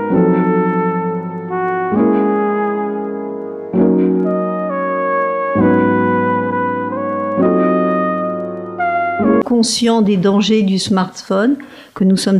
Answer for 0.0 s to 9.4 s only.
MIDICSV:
0, 0, Header, 1, 3, 480
1, 0, Start_track
1, 0, Tempo, 909091
1, 1028, Time_signature, 4, 2, 24, 8
1, 4972, End_track
2, 0, Start_track
2, 0, Title_t, "Flugelhorn"
2, 0, Program_c, 0, 56
2, 0, Note_on_c, 0, 70, 78
2, 77, Note_on_c, 0, 69, 88
2, 85, Note_off_c, 0, 70, 0
2, 667, Note_off_c, 0, 69, 0
2, 797, Note_on_c, 0, 66, 79
2, 1033, Note_on_c, 0, 68, 83
2, 1041, Note_off_c, 0, 66, 0
2, 1750, Note_off_c, 0, 68, 0
2, 2243, Note_on_c, 0, 75, 80
2, 2482, Note_on_c, 0, 73, 92
2, 2490, Note_off_c, 0, 75, 0
2, 2962, Note_on_c, 0, 71, 94
2, 2970, Note_off_c, 0, 73, 0
2, 3435, Note_off_c, 0, 71, 0
2, 3442, Note_on_c, 0, 71, 80
2, 3631, Note_off_c, 0, 71, 0
2, 3648, Note_on_c, 0, 72, 65
2, 3680, Note_on_c, 0, 73, 76
2, 3688, Note_off_c, 0, 72, 0
2, 3914, Note_off_c, 0, 73, 0
2, 3921, Note_on_c, 0, 75, 100
2, 4488, Note_off_c, 0, 75, 0
2, 4642, Note_on_c, 0, 77, 108
2, 4878, Note_on_c, 0, 73, 92
2, 4886, Note_off_c, 0, 77, 0
2, 4972, Note_off_c, 0, 73, 0
2, 4972, End_track
3, 0, Start_track
3, 0, Title_t, "Felt piano"
3, 0, Program_c, 1, 0
3, 0, Control_c, 1, 64, 127
3, 0, Note_on_c, 1, 44, 61
3, 0, Note_on_c, 1, 54, 55
3, 0, Note_on_c, 1, 59, 54
3, 0, Note_on_c, 1, 61, 54
3, 0, Note_on_c, 1, 63, 54
3, 0, Note_on_c, 1, 68, 64
3, 51, Note_off_c, 1, 54, 0
3, 51, Note_on_c, 1, 54, 61
3, 56, Note_off_c, 1, 63, 0
3, 60, Note_off_c, 1, 68, 0
3, 60, Note_on_c, 1, 60, 55
3, 71, Note_on_c, 1, 63, 50
3, 75, Control_c, 1, 64, 0
3, 76, Note_off_c, 1, 44, 0
3, 78, Note_off_c, 1, 61, 0
3, 79, Note_off_c, 1, 59, 0
3, 81, Note_on_c, 1, 53, 54
3, 90, Note_on_c, 1, 69, 59
3, 164, Control_c, 1, 64, 127
3, 1000, Note_off_c, 1, 54, 0
3, 1005, Note_off_c, 1, 60, 0
3, 1010, Note_off_c, 1, 63, 0
3, 1011, Note_on_c, 1, 56, 61
3, 1015, Note_off_c, 1, 53, 0
3, 1020, Note_off_c, 1, 69, 0
3, 1021, Note_on_c, 1, 58, 55
3, 1031, Note_on_c, 1, 61, 57
3, 1035, Control_c, 1, 64, 0
3, 1042, Note_on_c, 1, 64, 56
3, 1051, Note_on_c, 1, 70, 69
3, 1112, Control_c, 1, 64, 127
3, 1960, Note_off_c, 1, 56, 0
3, 1965, Note_off_c, 1, 58, 0
3, 1970, Note_off_c, 1, 61, 0
3, 1971, Note_on_c, 1, 54, 71
3, 1976, Note_off_c, 1, 64, 0
3, 1981, Note_off_c, 1, 70, 0
3, 1981, Note_on_c, 1, 58, 65
3, 1991, Note_on_c, 1, 61, 68
3, 1996, Control_c, 1, 64, 0
3, 2002, Note_on_c, 1, 63, 66
3, 2012, Note_on_c, 1, 70, 74
3, 2090, Control_c, 1, 64, 127
3, 2920, Note_off_c, 1, 54, 0
3, 2925, Note_off_c, 1, 58, 0
3, 2930, Note_off_c, 1, 61, 0
3, 2930, Note_on_c, 1, 44, 65
3, 2936, Note_off_c, 1, 63, 0
3, 2940, Note_on_c, 1, 54, 57
3, 2941, Note_off_c, 1, 70, 0
3, 2947, Note_on_c, 1, 59, 60
3, 2955, Control_c, 1, 64, 0
3, 2955, Note_on_c, 1, 61, 56
3, 2963, Note_on_c, 1, 63, 60
3, 2972, Note_on_c, 1, 71, 68
3, 3041, Control_c, 1, 64, 127
3, 3880, Note_off_c, 1, 44, 0
3, 3884, Note_off_c, 1, 54, 0
3, 3888, Note_off_c, 1, 59, 0
3, 3892, Note_off_c, 1, 61, 0
3, 3892, Note_on_c, 1, 54, 63
3, 3896, Note_off_c, 1, 63, 0
3, 3901, Note_off_c, 1, 71, 0
3, 3902, Note_on_c, 1, 60, 57
3, 3912, Note_on_c, 1, 63, 53
3, 3914, Control_c, 1, 64, 0
3, 3923, Note_on_c, 1, 65, 56
3, 3931, Note_on_c, 1, 69, 62
3, 3995, Control_c, 1, 64, 127
3, 4841, Note_off_c, 1, 54, 0
3, 4846, Note_off_c, 1, 60, 0
3, 4851, Note_off_c, 1, 63, 0
3, 4853, Note_on_c, 1, 56, 63
3, 4856, Note_off_c, 1, 65, 0
3, 4861, Note_off_c, 1, 69, 0
3, 4863, Note_on_c, 1, 58, 58
3, 4874, Note_on_c, 1, 61, 56
3, 4876, Control_c, 1, 64, 0
3, 4885, Note_on_c, 1, 64, 55
3, 4894, Note_on_c, 1, 68, 52
3, 4922, Note_off_c, 1, 68, 0
3, 4927, Note_on_c, 1, 70, 67
3, 4972, Note_off_c, 1, 56, 0
3, 4972, Note_off_c, 1, 58, 0
3, 4972, Note_off_c, 1, 61, 0
3, 4972, Note_off_c, 1, 64, 0
3, 4972, Note_off_c, 1, 70, 0
3, 4972, End_track
0, 0, End_of_file